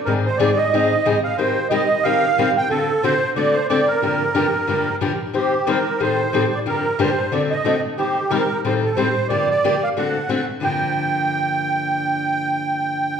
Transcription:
X:1
M:4/4
L:1/8
Q:"Swing" 1/4=182
K:Gm
V:1 name="Accordion"
B c d e4 f | c2 e2 f3 g | A2 c2 d c d B- | B6 z2 |
G2 B2 c3 d | B2 c2 d e2 z | G2 B2 c A c2 | d d2 f ^f3 z |
g8- | g8 |]
V:2 name="Steel-string acoustic guitar"
[_A,,E,G,CE_A] z [A,,E,G,CEA] z [A,,E,G,CEA] z [A,,E,G,CEA] z | [E,G,CGB] z [E,G,CGB] z [E,G,CGB] z [E,G,CGB] z | [D,A,C^FA] z [D,A,CFA] z [D,A,CFA] z [D,A,CFA] z | [G,,D,F,B,DG] z [G,,D,F,B,DG] z [G,,D,F,B,DG] z [G,,D,F,B,DG] z |
[E,G,CGc] z [E,G,CGc] z [A,,E,G,CGA] z [A,,E,G,CGA] z | [G,,D,F,B,DG] z [G,,D,F,B,DG] z [D,A,C^FA] z [D,A,CFA] z | [E,G,CGc] z [E,G,CGc] z [A,,E,G,CGA] z [A,,E,G,CGA] z | [G,,D,F,B,DG] z [G,,D,F,B,DG] z [D,A,C^FA] z [D,A,CFA] z |
[G,,D,F,B,DG]8- | [G,,D,F,B,DG]8 |]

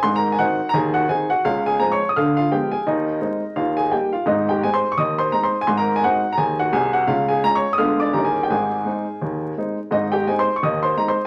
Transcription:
X:1
M:4/4
L:1/16
Q:"Swing" 1/4=170
K:Ab
V:1 name="Upright piano"
c' [Bb]2 a [_G_g]3 b [Aa]2 [Gg]2 [Aa]2 [Gg]2 | [Ff]2 [Aa]2 b [dd']2 e' [ff']2 [Ff]2 [Gg]2 [Aa]2 | [Ee]8 [Ff]2 [Aa]2 [Gg]2 [Ff]2 | [Ee]2 [Gg]2 a [cc']2 d' [ee']2 [cc']2 b [cc']2 a |
c' [Bb]2 a [_G_g]3 b [Aa]2 [Gg]2 [Aa]2 [Gg]2 | [Ff]2 [Aa]2 b [dd']2 e' [ff']2 [=d=d']2 b [Aa]2 g | [Aa]12- [Aa]2 z2 | [Ee]2 [Gg]2 a [cc']2 d' [ee']2 [cc']2 b [cc']2 z |]
V:2 name="Upright piano" clef=bass
[A,,,A,,]4 [E,CE]4 [E,,E,]4 [E,CE]4 | [D,,D,]4 [F,A,C]4 [=D,,=D,]4 [F,A,=B,]4 | [E,,E,]4 [A,CE]4 [E,,E,]4 [G,B,E]4 | [A,,,A,,]4 [A,CE]4 [E,,E,]4 [A,CE]4 |
[A,,,A,,]4 [A,CE]4 [E,,E,]4 [C,,C,]4 | [D,,D,]4 [A,DF]4 [=D,,=D,A,=B,F]4 [E,,E,G,_D_F]4 | [A,,,A,,]4 [A,CE]4 [E,,E,]4 [A,CE]4 | [A,,,A,,]4 [A,CE]4 [E,,E,]4 [A,CE]4 |]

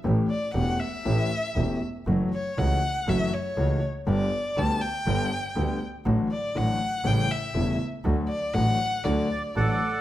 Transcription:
X:1
M:4/4
L:1/8
Q:1/4=120
K:D
V:1 name="Violin"
z d f e4 z | z c f2 e c2 z | d2 a g4 z | z d f2 g e2 z |
z d f2 d2 z2 |]
V:2 name="Bandoneon"
z8 | z8 | z8 | z8 |
z4 z d [Adf]2 |]
V:3 name="Grand piano" clef=bass
[A,,,A,,E,A,CG] z [E,,,E,,E,A,CG] z [A,,,A,,E,A,CG] z [E,,,E,,E,A,CG] z | [F,,E,F,A,CF] z [C,,C,E,A,CF] z [F,,E,F,A,CF] z [C,,C,E,A,CF] z | [G,,,G,,D,G,B,G] z [D,,D,G,B,G] z [G,,,G,,D,G,B,G] z [D,,D,G,B,G] z | [A,,,A,,D,F,A,F] z [A,,,A,,D,F,A,F] z [A,,,A,,C,G,A,E] z [E,,,E,,C,G,A,E] z |
[D,,D,F,A,F] z [A,,,A,,D,F,A,F] z [D,,D,F,A,F] z [A,,,A,,D,F,A,F] z |]
V:4 name="Double bass" clef=bass
A,,, z E,,, z A,,, z E,,, z | F,,, z C,, z F,,, z C,, z | G,,, z D,, z G,,, z D,, z | A,,, z A,,, z A,,, z E,,, z |
D,, z A,,, z D,, z A,,, z |]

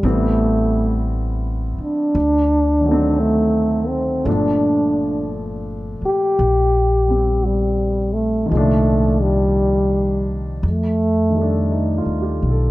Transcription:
X:1
M:4/4
L:1/16
Q:"Swing" 1/4=57
K:Gm
V:1 name="Grand piano"
z16 | z16 | z12 E F G A |]
V:2 name="Grand piano" clef=bass
[=E,G,=B,C]8 z2 [_E,^F,A,C]6 | [B,,F,A,D]8- [B,,F,A,D]2 [G,C]6 | [B,,E,F,D]8 z2 [E,G,A,D]6 |]
V:3 name="Trombone"
A,4 z2 D6 A,2 C2 | D4 z2 G6 G,2 A,2 | A,2 G,4- G, z A,6 z2 |]
V:4 name="Upright bass" clef=bass
A,,,6 z2 D,,8 | G,,,6 z2 B,,,8 | C,,8 F,,4- (3F,,2 E,,2 _C,,2 |]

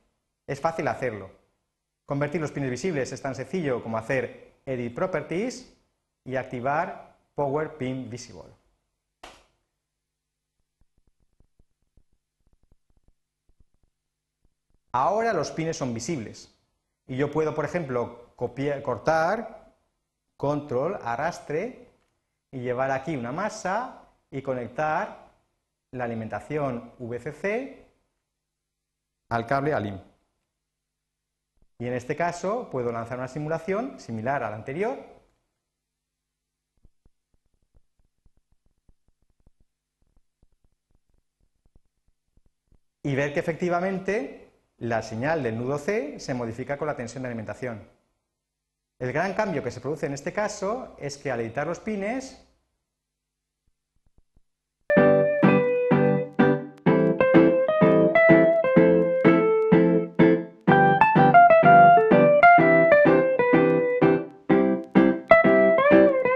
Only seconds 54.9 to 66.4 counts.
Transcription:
X:1
M:4/4
L:1/8
Q:"Swing" 1/4=126
K:C
V:1 name="Electric slide guitar"
d2 B3 z3 | z c2 _e2 =e2 c- | c2 A3 z3 | g a (3g f e f A d f |
e d c B3 z2 | z3 e e d2 c |]
V:2 name="Hollow-body jazz guitar"
[G,,D,G,B,DG] z [G,,D,G,B,DG] z [G,,D,G,B,DG] z [G,,D,G,B,DG] z | [A,,E,G,CEA] z [A,,E,G,CEA] z [A,,E,G,CEA] z [A,,E,G,CEA] z | [F,A,CEA] z [F,A,CEA] z [F,A,CEA] z [F,A,CEA] z | [G,,D,F,B,DG] z [G,,D,F,B,DG] z [G,,D,F,B,DG] z [G,,D,F,B,DG] z |
[C,E,DG] z [C,E,DG] z [C,E,DG] z [C,E,DG] z | [C,G,CEG] z [C,G,CEG] z [C,G,CEG] z [C,G,CEG] z |]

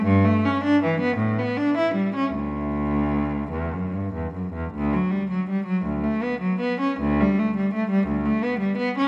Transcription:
X:1
M:6/8
L:1/16
Q:3/8=53
K:D
V:1 name="Cello" clef=bass
G,, A, C D E, B, A,, B, D E G, C | D,,6 E,, F,, G,, E,, F,, E,, | D,, F, G, F, G, F, D,, A, B, F, B, C | D,, G, A, G, A, G, D,, A, B, G, B, C |]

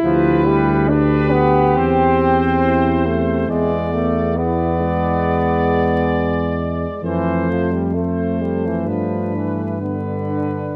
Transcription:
X:1
M:4/4
L:1/16
Q:1/4=68
K:Gmix
V:1 name="Trumpet section"
B4 B4 c8 | d4 d12 | c4 c4 B4 B4 |]
V:2 name="Euphonium"
G4 G4 G8 | ^G4 G12 | A4 A4 D4 D4 |]
V:3 name="French horn section"
E4 G8 E2 C2 | B,4 E2 ^G,8- G,2 | A,12 B,2 D2 |]
V:4 name="Trombone" clef=bass
F,2 G,2 D2 B,2 C6 A,2 | ^G,2 A,2 B,8- B,3 z | E,2 F, G, A,2 G, E, F,2 E,2 D,4 |]
V:5 name="Tuba" clef=bass
D,,8 E,,8 | E,,16 | F,,8 G,,8 |]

